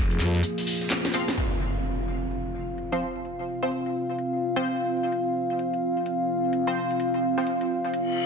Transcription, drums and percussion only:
0.11 closed hi-hat medium
0.11 closed hi-hat soft
0.20 clap medium
0.20 closed hi-hat medium
0.20 open hi-hat loud
0.34 snare medium
0.34 closed hi-hat soft
0.43 closed hi-hat medium
0.58 snare soft
0.58 open hi-hat medium
0.67 open hi-hat medium
0.67 open hi-hat loud
0.81 snare soft
0.81 closed hi-hat soft
0.90 snare medium
0.90 snare loud
0.90 clap loud
0.90 closed hi-hat medium
1.05 snare medium
1.05 snare loud
1.05 closed hi-hat medium
1.05 closed hi-hat soft
1.13 snare loud
1.13 closed hi-hat medium
1.13 open hi-hat loud
1.28 snare medium
1.28 snare loud
1.28 closed hi-hat medium
1.75 closed hi-hat soft
1.84 closed hi-hat medium
1.99 closed hi-hat soft
2.22 closed hi-hat soft
2.31 closed hi-hat medium
2.78 closed hi-hat medium
3.16 closed hi-hat soft
3.25 closed hi-hat medium
3.63 closed hi-hat soft
3.72 closed hi-hat medium
3.86 closed hi-hat soft
4.10 closed hi-hat soft
4.19 closed hi-hat medium
4.65 closed hi-hat medium
5.03 closed hi-hat soft
5.12 closed hi-hat medium
5.50 closed hi-hat soft
5.59 closed hi-hat medium
5.74 closed hi-hat soft
5.97 closed hi-hat soft
6.06 closed hi-hat medium
6.53 closed hi-hat medium
6.91 closed hi-hat soft
7.00 closed hi-hat medium
7.14 closed hi-hat soft
7.38 closed hi-hat soft
7.47 closed hi-hat medium
7.61 closed hi-hat soft
7.84 closed hi-hat soft
7.94 closed hi-hat medium

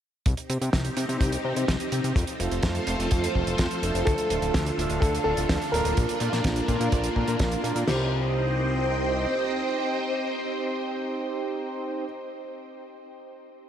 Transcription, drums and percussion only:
0.26 kick loud
0.26 closed hi-hat medium
0.37 closed hi-hat medium
0.50 closed hi-hat medium
0.62 closed hi-hat medium
0.73 kick loud
0.73 snare loud
0.73 closed hi-hat medium
0.84 closed hi-hat medium
0.97 closed hi-hat medium
1.09 closed hi-hat soft
1.21 kick loud
1.21 closed hi-hat medium
1.32 closed hi-hat medium
1.56 closed hi-hat medium
1.68 kick loud
1.68 snare loud
1.68 closed hi-hat medium
1.80 closed hi-hat medium
1.92 closed hi-hat medium
2.04 closed hi-hat medium
2.16 kick loud
2.16 closed hi-hat medium
2.27 closed hi-hat medium
2.40 closed hi-hat medium
2.52 closed hi-hat soft
2.63 kick loud
2.63 snare loud
2.63 closed hi-hat medium
2.75 closed hi-hat soft
2.87 closed hi-hat medium
3.00 closed hi-hat soft
3.11 kick loud
3.11 closed hi-hat medium
3.24 closed hi-hat medium
3.35 kick medium
3.47 closed hi-hat soft
3.58 kick loud
3.58 snare loud
3.58 closed hi-hat medium
3.71 closed hi-hat medium
3.83 closed hi-hat medium
3.95 closed hi-hat soft
4.07 kick loud
4.07 closed hi-hat medium
4.18 closed hi-hat medium
4.30 closed hi-hat medium
4.42 closed hi-hat medium
4.54 kick loud
4.54 snare loud
4.54 closed hi-hat loud
4.66 closed hi-hat medium
4.79 closed hi-hat medium
4.90 closed hi-hat soft
5.02 kick loud
5.02 closed hi-hat medium
5.15 closed hi-hat medium
5.37 closed hi-hat medium
5.49 kick loud
5.49 snare loud
5.49 closed hi-hat medium
5.62 closed hi-hat soft
5.74 closed hi-hat medium
5.85 closed hi-hat medium
5.97 kick loud
5.97 closed hi-hat medium
6.09 closed hi-hat medium
6.20 closed hi-hat medium
6.33 snare soft
6.33 closed hi-hat soft
6.44 kick loud
6.44 snare loud
6.44 closed hi-hat medium
6.56 closed hi-hat medium
6.68 kick medium
6.68 closed hi-hat medium
6.81 closed hi-hat medium
6.92 kick loud
6.92 closed hi-hat medium
7.04 closed hi-hat medium
7.16 kick medium
7.28 closed hi-hat medium
7.39 kick loud
7.39 snare loud
7.39 closed hi-hat medium
7.52 closed hi-hat medium
7.64 closed hi-hat medium
7.76 closed hi-hat medium
7.88 snare loud
7.88 crash medium

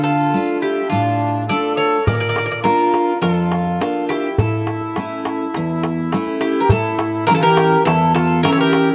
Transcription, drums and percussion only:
2.07 darbuka dum medium
2.36 darbuka tek medium
2.65 darbuka tek medium
2.94 darbuka tek medium
3.22 darbuka tek medium
3.51 darbuka tek medium
3.66 darbuka tek soft
3.81 darbuka tek medium
4.10 darbuka tek medium
4.39 darbuka dum medium
4.53 darbuka tek soft
4.67 darbuka tek medium
4.81 darbuka tek soft
4.96 darbuka tek medium
5.25 darbuka tek medium
5.54 darbuka tek medium
5.83 darbuka tek medium
5.98 darbuka tek soft
6.12 darbuka tek medium
6.27 darbuka tek soft
6.41 darbuka tek medium
6.69 darbuka dum medium
6.99 darbuka tek medium
7.28 darbuka tek medium
7.57 darbuka tek medium
7.72 darbuka tek soft
7.87 darbuka tek medium
8.01 darbuka tek soft
8.16 darbuka tek medium
8.45 darbuka tek medium
8.73 darbuka tek medium

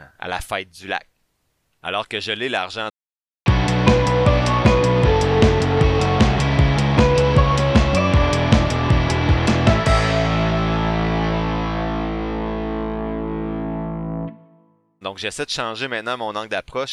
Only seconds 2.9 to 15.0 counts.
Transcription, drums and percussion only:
3.48 kick loud
3.68 closed hi-hat medium
3.87 kick loud
3.87 snare loud
4.07 closed hi-hat medium
4.26 kick loud
4.46 closed hi-hat medium
4.65 kick loud
4.65 snare loud
4.84 closed hi-hat medium
5.03 kick loud
5.21 closed hi-hat medium
5.42 kick loud
5.42 snare loud
5.62 closed hi-hat medium
5.81 kick loud
6.01 snare soft
6.01 closed hi-hat medium
6.20 kick loud
6.20 snare loud
6.40 closed hi-hat medium
6.59 kick loud
6.78 closed hi-hat medium
6.98 kick loud
6.98 snare loud
7.18 closed hi-hat medium
7.37 kick loud
7.58 snare soft
7.58 closed hi-hat medium
7.75 kick loud
7.75 snare loud
7.95 closed hi-hat medium
8.14 kick loud
8.33 closed hi-hat loud
8.52 kick loud
8.52 snare loud
8.70 closed hi-hat medium
8.90 kick loud
9.10 closed hi-hat medium
9.29 kick loud
9.47 snare medium
9.47 closed hi-hat medium
9.67 kick loud
9.67 snare medium
9.86 kick loud
9.86 crash medium

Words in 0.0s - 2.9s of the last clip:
à la fête du lac alors que je l'ai l'argent.